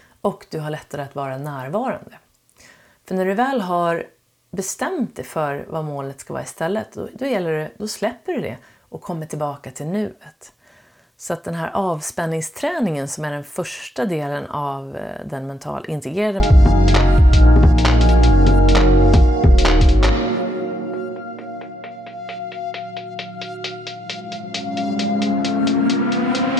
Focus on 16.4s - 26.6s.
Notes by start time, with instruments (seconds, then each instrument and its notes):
Already playing: ambient pad G#3 D#4 F#4 C5 G#5, synth texture F5
16.43 closed hi-hat
16.50 detuned saw bass F#1, ambient pad A#3, kick
16.66 low bongo
16.88 closed hi-hat
16.96 clap
17.03 ambient pad C#5
17.18 detuned saw bass F#1, kick
17.33 kick, closed hi-hat
17.40 detuned saw bass A#1
17.56 low bongo
17.63 kick, low bongo
17.78 closed hi-hat
17.86 clap
18.01 closed hi-hat
18.09 closed hi-hat
18.23 closed hi-hat
18.31 detuned saw bass F#1
18.47 closed hi-hat, low bongo
18.69 closed hi-hat
18.76 clap
18.98 detuned saw bass F#1
19.14 kick, closed hi-hat, low bongo
19.44 detuned saw bass D#1, kick, low bongo
19.58 closed hi-hat
19.66 clap
19.81 kick, closed hi-hat
19.88 detuned saw bass G#1, closed hi-hat
20.04 clap, closed hi-hat
20.11 synth texture F5
20.26 closed hi-hat
20.49 closed hi-hat
20.71 closed hi-hat
20.93 closed hi-hat
21.16 closed hi-hat
21.39 closed hi-hat
21.61 closed hi-hat
21.84 closed hi-hat
22.06 closed hi-hat
22.29 closed hi-hat
22.52 closed hi-hat
22.74 closed hi-hat
22.97 closed hi-hat
23.19 closed hi-hat
23.41 closed hi-hat
23.64 closed hi-hat
23.72 ambient pad G#3, riser
23.87 ambient pad C#4, closed hi-hat
24.00 ambient pad F4
24.10 ambient pad F5, closed hi-hat
24.32 ambient pad C5, closed hi-hat
24.54 closed hi-hat
24.77 closed hi-hat
24.99 closed hi-hat
25.22 closed hi-hat
25.45 closed hi-hat
25.67 closed hi-hat
25.90 closed hi-hat
26.12 closed hi-hat
26.35 closed hi-hat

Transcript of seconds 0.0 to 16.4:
och du har lättare att vara närvarande. För när du väl har bestämt dig för vad målet ska vara istället, då, då, gäller det, då släpper du det och kommer tillbaka till nuet. Så att den här avspänningsträningen som är den första delen av eh, den mental, integrerade